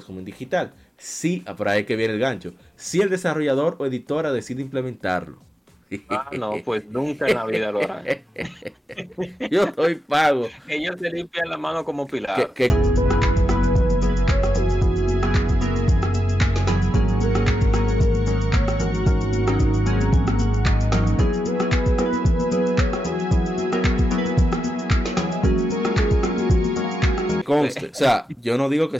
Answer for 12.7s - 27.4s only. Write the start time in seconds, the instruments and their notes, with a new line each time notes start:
Already playing: synth keys B4 E5
12.70 analog synth bass F#1, synth keys F#3 B3 E4 G#4, synth stab B3 E4 G#4, analog synth pad G#4 E5 G#5, soft synth lead G#4, impact
12.84 shaker
12.96 soft synth lead B4, high conga, shaker
13.10 synth keys F#3 B3 E4 G#4, synth stab B3 E4 G#4, cross-stick, shaker
13.22 kick, clap, shaker
13.36 kick, shaker
13.48 synth keys F#3 B3 E4 B4, synth stab B3 E4 G#4, soft synth lead B4, cross-stick, high conga, shaker
13.63 high conga, shaker
13.75 kick, low conga, shaker
13.90 high conga, shaker
14.02 synth keys F#3 B3 E4 A#4, synth stab B3 E4 G#4, soft synth lead B4, high conga, shaker
14.09 synth keys B4
14.17 shaker
14.28 soft synth lead C#5, kick, clap, high conga, shaker
14.43 cross-stick, shaker
14.55 synth stab B3 E4 G#4, soft synth lead F#4, low conga, shaker
14.70 shaker
14.81 synth stab B3 E4 G#4, kick, low conga, shaker
14.96 shaker
15.08 high conga, shaker
15.22 synth keys F#3 B3 E4 G#4, synth stab B3 E4 G#4, cross-stick, shaker
15.35 kick, clap, shaker
15.49 kick, shaker
15.61 synth keys F#3 B3 E4 A#4, synth stab B3 E4 G#4, high conga, shaker
15.76 high conga, shaker
15.88 kick, low conga, shaker
16.02 cross-stick, high conga, shaker
16.14 synth keys E5, high conga, shaker
16.29 shaker
16.41 synth keys G#5, kick, clap, high conga, shaker
16.56 snare, shaker
16.67 synth keys F#3 B3 E4 G#4 B5, synth stab B3 E4 G#4, cross-stick, snare, low conga, shaker
16.82 shaker
16.94 analog synth bass G#1, synth keys F#3 A#3 C#4 G#4, synth stab C#4 F#4 A#4, soft synth lead G#4, analog synth pad A#4 F#5 C#6, kick, low conga, shaker
17.08 shaker
17.21 soft synth lead A#4, high conga, shaker
17.35 synth keys F#3 A#3 C#4 G#4, synth stab C#4 F#4 A#4, cross-stick, shaker
17.47 kick, clap, shaker
17.61 kick, shaker
17.73 synth keys F#3 A#3 C#4 G#4, synth stab C#4 F#4 A#4, soft synth lead A#4, cross-stick, high conga, shaker
17.88 high conga, shaker
18.00 kick, low conga, shaker
18.14 high conga, shaker
18.26 synth keys F#3 A#3 C#4 D#4, synth stab C#4 F#4 A#4, soft synth lead A#4, high conga, shaker
18.41 shaker
18.53 soft synth lead C#5, kick, clap, high conga, shaker
18.68 cross-stick, shaker
18.80 synth stab C#4 F#4 A#4, soft synth lead F#4, low conga, shaker
18.94 shaker
19.06 synth stab C#4 F#4 A#4, kick, low conga, shaker
19.21 shaker
19.33 high conga, shaker
19.47 synth keys F#3 A#3 C#4 D#4, synth stab C#4 F#4 A#4, cross-stick, shaker
19.59 kick, shaker
19.74 shaker
19.86 synth keys F#3 A#3 C4 G#4 A#5, synth stab C#4 F#4 A#4, high conga, shaker
19.93 synth keys C#4
20.01 high conga, shaker
20.13 synth keys G#5, kick, low conga, shaker
20.27 cross-stick, high conga, shaker
20.39 synth keys F#5, high conga, shaker
20.54 shaker
20.66 synth keys D#5, kick, clap, high conga, shaker
20.80 shaker
20.92 synth keys F#3 A#3 C#4 D#4, synth stab C#4 F#4 A#4, cross-stick, snare, low conga, shaker
21.07 shaker
21.18 synth keys F#3 B3 E4 G#4, synth stab F#3 B3 E4 G#4, analog synth pad F#3 G#4 E5 G#5, soft synth lead G#4, kick, low conga, shaker
21.33 shaker
21.45 soft synth lead B4, high conga, shaker
21.60 synth keys F#3 B3 E4 G#4, synth stab F#3 B3 E4 G#4, cross-stick, shaker
21.72 kick, clap, shaker
21.86 kick, shaker
21.98 synth keys F#3 B3 E4 A#4, synth stab F#3 B3 E4 G#4, soft synth lead B4, cross-stick, high conga, shaker
22.06 synth keys B4
22.13 high conga, shaker
22.25 kick, low conga, shaker
22.40 high conga, shaker
22.51 synth keys F#3 A#3 E4 G#4, synth stab F#3 B3 E4 G#4, soft synth lead B4, high conga, shaker
22.58 synth keys B3
22.66 shaker
22.78 soft synth lead C#5, kick, clap, high conga, shaker
22.93 cross-stick, shaker
23.05 synth stab F#3 B3 E4 G#4, soft synth lead F#4, low conga, shaker
23.19 shaker
23.31 synth stab F#3 B3 E4 G#4, kick, low conga, shaker
23.46 shaker
23.58 high conga, shaker
23.72 synth keys F#3 B3 E4 A#4, synth stab F#3 B3 E4 G#4, cross-stick, shaker
23.84 kick, clap, shaker
23.98 kick, shaker
24.11 synth keys F#3 B3 E4 A#4, synth stab F#3 B3 E4 G#4, high conga, shaker
24.18 synth keys B4
24.25 high conga, shaker
24.38 kick, low conga, shaker
24.52 cross-stick, high conga, shaker
24.64 high conga, shaker
24.79 shaker
24.91 kick, clap, high conga, shaker
25.05 synth keys C#5 F#5, snare, shaker
25.17 synth stab F#3 B3 E4 G#4, synth keys D#5 G#5, cross-stick, snare, low conga, shaker
25.32 synth keys B4 E5, shaker
25.43 synth keys F#3 A#3 C#4 G#4, synth stab G#3 C#4 F#4 A#4, analog synth pad G#3 A#4 G#5 C#6, soft synth lead F#4, kick, low conga, shaker
25.58 shaker
25.70 soft synth lead A#4, high conga, shaker
25.85 synth keys F#3 A#3 C#4 F4, synth stab G#3 C#4 F#4 A#4, cross-stick, shaker
25.97 soft synth lead G#4, kick, clap, shaker
26.11 kick, shaker
26.23 synth keys F#3 A#3 C4 F4, synth stab G#3 C#4 F#4 A#4, cross-stick, high conga, shaker
26.30 synth keys C#4
26.38 soft synth lead F#4, high conga, shaker
26.50 kick, low conga, shaker
26.64 high conga, shaker
26.76 synth keys F#3 A#3 C#4 D#4, synth stab G#3 C#4 F#4 A#4, high conga, shaker
26.84 synth keys F5
26.91 shaker
27.03 kick, clap, high conga, shaker
27.18 cross-stick, shaker
27.29 synth stab G#3 C#4 F#4 A#4, low conga, shaker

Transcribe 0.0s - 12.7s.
como en digital. Sí, por ahí que viene el gancho. Si el desarrollador o editora decide implementarlo. Ah, no, pues nunca en la vida lo harán. yo estoy pago. Ellos se limpian la mano como pilar. Que,